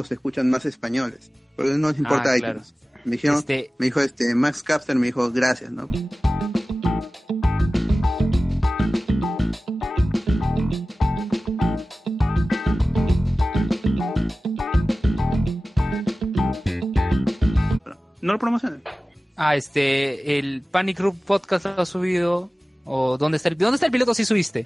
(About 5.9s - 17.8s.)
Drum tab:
HH |xxxx-xxxx-xx-xox|xxxx-xxxx-xx-xxx|xxxx--xxxxxx-xxx|xxxx-xxxxxxx-xxx|
SD |-o-oo--o----oo--|-o-oo-oo----oo--|-o-oo--o----oo-o|-o-oo-oo----oo--|
BD |--o-------oo-oo-|o-o--------o-o--|--o-------oo-oo-|o-o--------o-o--|

HH |x-xx--xxxxxx-xox|
SD |-o-oo--o----oo--|
BD |--o-------oo-oo-|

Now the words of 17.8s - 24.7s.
Pero no lo promocionan. ah, este, el Panic Group Podcast lo ha subido. ¿O dónde está el, dónde está el piloto si subiste?